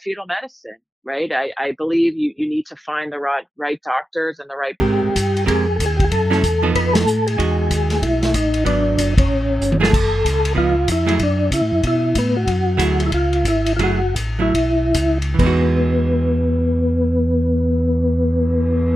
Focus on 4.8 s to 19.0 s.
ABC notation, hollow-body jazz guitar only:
X:1
M:4/4
L:1/8
Q:"Swing" 1/4=189
K:E
V:1 name="Hollow-body jazz guitar"
[G,=C=G^A]2 z2 [^G,^B,=GA] z3 | z [F,CEA] z [=F,B,DA]3 z2 | [G,DF]4- [G,DF] z3 | [F,B,=D]3 z4 [F,A,EG] |
z4 [^E,B,D] z2 [F,A,=EG] | z8 | z2 [F,A,EG]2 z4 | [F,A,EG] z2 [F,A,E] z4 |
[E,G,DF]8- | [E,G,DF]8 |]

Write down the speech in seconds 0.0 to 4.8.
fetal medicine. Right. I, I believe you, you need to find the right, right doctors and the right